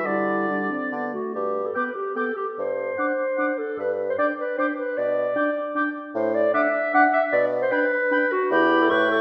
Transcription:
0.06 bassoon D3, french horn G3, clarinet E4, oboe D5, flute D5
0.49 french horn G3, clarinet D4, flute D5
0.71 french horn C4
0.92 bassoon D3, french horn B3, flute D5
1.13 french horn A3, clarinet F#4
1.34 bassoon G2, clarinet G4
1.66 clarinet A4
1.75 french horn B3, clarinet B4, oboe G5, flute D6
1.95 clarinet G4
2.15 french horn B3, clarinet A4, oboe G5, flute D6
2.36 clarinet G4
2.58 bassoon G2, clarinet C5
2.98 french horn D4, oboe F#5, flute D6
3.37 french horn D4, oboe F#5, flute D6
3.58 clarinet A4
3.79 bassoon G2, clarinet B4
4.09 clarinet C5
4.18 french horn D4, clarinet D5, oboe G5, flute D6
4.40 clarinet B4
4.58 french horn D4, clarinet C5, oboe G5, flute D6
4.78 clarinet B4
4.97 bassoon B2, clarinet D5
5.36 french horn D4, oboe G5, flute D6
5.75 french horn D4, oboe G5, flute D6
6.15 bassoon A2, clarinet C5
6.35 clarinet D5
6.54 french horn D4, clarinet E5, oboe F#5, flute D6
6.93 french horn D4, oboe F#5, clarinet F#5, flute D6
7.14 clarinet E5
7.32 bassoon B2, clarinet D5
7.62 clarinet C5
7.71 french horn D4, clarinet B4, oboe G5, flute B5
8.11 french horn D4, oboe G5, flute B5
8.32 clarinet F#4
8.50 bassoon E2, french horn E4, clarinet G4, oboe G5, flute B5
8.81 clarinet A4
8.89 bassoon A2, french horn E4, clarinet B4, oboe G5, flute C#6
9.11 clarinet A4

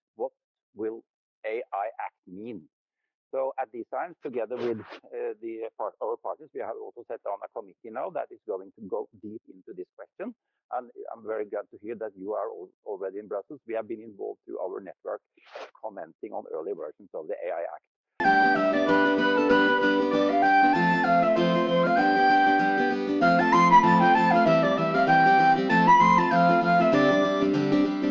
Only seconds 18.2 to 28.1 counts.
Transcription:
Already playing: harp C5 D5 F5 A5
18.24 steel-string acoustic guitar G3 B3 D4 G4, harp G5, flute G5, tin whistle G6
18.42 steel-string acoustic guitar B3 D4 G4
18.55 steel-string acoustic guitar G3 B3 D4 G4, flute E5, harp E5, tin whistle E6
18.72 steel-string acoustic guitar B3 D4 G4, harp D5, flute D5, tin whistle D6
18.86 steel-string acoustic guitar G3 B3 D4 G4, harp B4, flute B4, tin whistle D6
18.91 tin whistle B5
19.05 steel-string acoustic guitar B3 D4 G4
19.17 steel-string acoustic guitar G3 B3 D4 G4, harp B4, flute B4, tin whistle B5
19.35 steel-string acoustic guitar B3 D4 G4, flute A4, tin whistle A5
19.48 steel-string acoustic guitar G3 B3 D4 G4, harp B4, flute B4, tin whistle B5
19.58 harp B4
19.67 steel-string acoustic guitar B3 D4 G4, harp B4
19.78 steel-string acoustic guitar G3, harp B4, flute B4, tin whistle B5
19.82 steel-string acoustic guitar B3 D4 G4
20.00 steel-string acoustic guitar B3 D4 G4
20.11 steel-string acoustic guitar G3 B3 D4 G4, harp D5, flute D5, tin whistle D6
20.29 steel-string acoustic guitar B3 D4 G4, flute F5, harp F5
20.42 steel-string acoustic guitar G3 B3 D4 G4, harp G5, flute G5, tin whistle G6
20.62 steel-string acoustic guitar B3 D4 G4
20.73 steel-string acoustic guitar F3 A3 C4 F4, flute A5, harp A5, tin whistle A6
20.92 steel-string acoustic guitar A3 C4 F4
21.04 steel-string acoustic guitar F3 A3 C4 F4, flute F5, harp F5, tin whistle F6
21.22 steel-string acoustic guitar A3 C4 F4, harp E5, flute E5, tin whistle E6
21.35 steel-string acoustic guitar F3 A3 C4 F4, harp C5, flute C5, tin whistle C6
21.54 steel-string acoustic guitar A3 C4 F4
21.65 steel-string acoustic guitar F3 A3 C4, harp C5, flute C5, tin whistle C6
21.69 steel-string acoustic guitar F4
21.77 harp C5
21.83 steel-string acoustic guitar A3 C4 F4, flute F5, tin whistle F6
21.88 harp C5
21.96 steel-string acoustic guitar G3 B3 D4 G4, harp G5, flute G5, tin whistle G6
22.16 steel-string acoustic guitar B3 D4 G4
22.28 steel-string acoustic guitar G3 B3 D4 G4
22.46 steel-string acoustic guitar B3 D4 G4
22.59 steel-string acoustic guitar G3 B3 D4 G4
22.78 steel-string acoustic guitar B3 D4 G4
22.90 steel-string acoustic guitar G3 B3 D4 G4
23.07 steel-string acoustic guitar B3 D4 G4
23.21 steel-string acoustic guitar F3 A3 C4 F4, flute F5, harp F5, tin whistle F6
23.38 steel-string acoustic guitar A3 C4 F4, harp A5, flute A5, tin whistle A6
23.53 steel-string acoustic guitar F3 A3 C4 F4, harp C6, flute C6, tin whistle C7
23.70 steel-string acoustic guitar A3 C4 F4, flute B5, harp B5, tin whistle B6
23.82 steel-string acoustic guitar F3 A3 C4 F4, flute A5, harp A5, tin whistle A6
23.97 flute G5 A5
24.01 steel-string acoustic guitar A3 C4 F4, harp G5, tin whistle G6
24.14 steel-string acoustic guitar F3 A3 C4 F4, harp A5, flute A5, tin whistle A6
24.31 steel-string acoustic guitar F4, flute F5, harp F5, tin whistle F6
24.35 steel-string acoustic guitar A3 C4
24.45 steel-string acoustic guitar E3 G3 C4 G4, flute E5, harp E5, tin whistle E6
24.63 steel-string acoustic guitar G3 C4 G4, harp D5, flute D5, tin whistle D6
24.76 steel-string acoustic guitar E3 G3 C4 G4, flute E5, harp E5, tin whistle E6
24.94 steel-string acoustic guitar G3 C4 G4, flute F5, harp F5, tin whistle F6
25.07 steel-string acoustic guitar E3 G3 C4 G4, flute G5, harp G5, tin whistle G6
25.26 steel-string acoustic guitar G3 C4 G4
25.38 steel-string acoustic guitar E3 G3 C4 G4
25.56 steel-string acoustic guitar G3 C4 G4
25.69 steel-string acoustic guitar F3 A3 C4 F4, harp A5, flute A5, tin whistle A6
25.87 steel-string acoustic guitar A3 C4 F4, flute B5, harp B5, tin whistle B6
25.99 steel-string acoustic guitar F3 A3 C4 F4, harp C6, flute C6, tin whistle C7
26.18 steel-string acoustic guitar A3 C4 F4, flute A5, harp A5, tin whistle A6
26.31 steel-string acoustic guitar F3 A3 C4 F4, flute F5, harp F5, tin whistle G6
26.36 tin whistle F6
26.49 steel-string acoustic guitar A3 C4 F4
26.61 steel-string acoustic guitar F3 A3 C4 F4, harp F5, flute F5, tin whistle F6
26.80 steel-string acoustic guitar A3 C4 F4, harp E5, flute E5, tin whistle E6
26.92 steel-string acoustic guitar G2 D3 G3 C4 D4 G4, harp D5, flute D5, tin whistle D6
27.10 steel-string acoustic guitar G3 C4 D4 G4
27.23 steel-string acoustic guitar G3 C4 D4 G4
27.40 steel-string acoustic guitar G3 C4 D4 G4
27.53 steel-string acoustic guitar G2 D3 G3 C4 D4 G4
27.72 steel-string acoustic guitar G3 C4 D4 G4
27.85 steel-string acoustic guitar G3 C4 D4 G4
28.02 steel-string acoustic guitar G3 C4 D4 G4

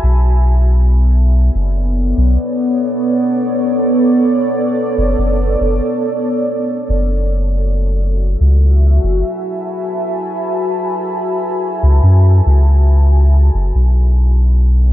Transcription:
Already playing: ambient pad F#4 E5 G#5 A5 B5
0.03 sub bass B1, ambient pad B3
0.50 ambient pad A4
0.69 ambient pad D5
0.75 ambient pad C#5
1.54 sub bass F#1
2.17 sub bass B1
4.98 sub bass F#1
5.18 sub bass F#1
5.60 sub bass F#1
6.89 sub bass F#1, ambient pad F#4
7.19 ambient pad E5
7.73 ambient pad G#5
8.07 ambient pad A5
8.26 ambient pad B5
8.40 sub bass C#2
9.03 sub bass F#1
11.83 sub bass C#2
12.03 sub bass F#2
12.46 sub bass C#2
13.54 sub bass F#1
13.75 sub bass B1, ambient pad B3
13.86 ambient pad A4
13.99 ambient pad C#5
14.54 ambient pad D5

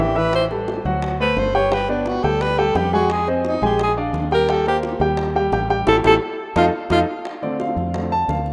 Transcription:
Already playing: fingered electric bass A1
0.00 grand piano E3 E4 E5, alto saxophone G4
0.15 grand piano E3 E4 E5, alto saxophone B4, high bongo
0.33 alto saxophone C5, high bongo
0.51 grand piano G3 G4 A4, high bongo
0.68 high bongo
0.85 fingered electric bass D2, grand piano F#3 F#4 F#5, high bongo
1.02 high bongo
1.20 grand piano A3 A4 C5, alto saxophone B4
1.36 fingered electric bass G1, alto saxophone C5, high bongo, low bongo
1.54 grand piano G3 G4 G5, alto saxophone C#5, high bongo
1.71 grand piano G3 G4 G5, alto saxophone B4, high bongo
1.89 grand piano B3 B4 D5, alto saxophone D4, high bongo
2.06 alto saxophone F#4, high bongo
2.24 fingered electric bass D2, grand piano G3 G4 G5, alto saxophone A4, high bongo
2.41 alto saxophone B4, high bongo
2.58 grand piano G3 G4 G5, alto saxophone A4
2.75 fingered electric bass F2, grand piano G3 G4 G5, alto saxophone G4, high bongo, low bongo
2.93 grand piano G#3 G#4 G#5, alto saxophone F#4, high bongo
3.10 alto saxophone G#4, high bongo
3.27 grand piano C4 C5 D#5, alto saxophone C4, high bongo
3.45 alto saxophone D#4, high bongo
3.62 fingered electric bass A#1, grand piano G#3 G#4 G#5, alto saxophone G4, high bongo
3.79 alto saxophone G#4, high bongo
3.97 grand piano D4 D5 F5
4.13 fingered electric bass D#2, high bongo, low bongo
4.31 grand piano G3 G4 G5, alto saxophone A#4, high bongo
4.49 grand piano G3 G4 G5, alto saxophone A4, high bongo
4.66 grand piano A#3 A#4 C5, alto saxophone G4, high bongo
4.83 high bongo
5.00 fingered electric bass D#2, grand piano G3 G4 G5, high bongo
5.17 high bongo
5.36 grand piano G3 G4 G5
5.52 fingered electric bass A1, grand piano G3 G4 G5, high bongo, low bongo
5.70 grand piano G3 G4 G5, high bongo
5.87 fingered electric bass A1, grand piano E4 G4 A4, alto saxophone A4, high bongo
6.04 fingered electric bass A1, grand piano E4 G4 A4, alto saxophone A4, high bongo
6.56 fingered electric bass F2, grand piano D#4 F4 A4, alto saxophone F4, high bongo
6.90 fingered electric bass F2, grand piano D#4 F4 A4, alto saxophone F4, high bongo
7.25 high bongo
7.42 grand piano D3 A3 C4 D5, high bongo
7.60 grand piano F5, high bongo
7.76 fingered electric bass F2, high bongo
7.94 grand piano D3 A3 C4, high bongo
8.12 grand piano A5
8.28 fingered electric bass D2, grand piano F5, high bongo, low bongo
8.46 high bongo

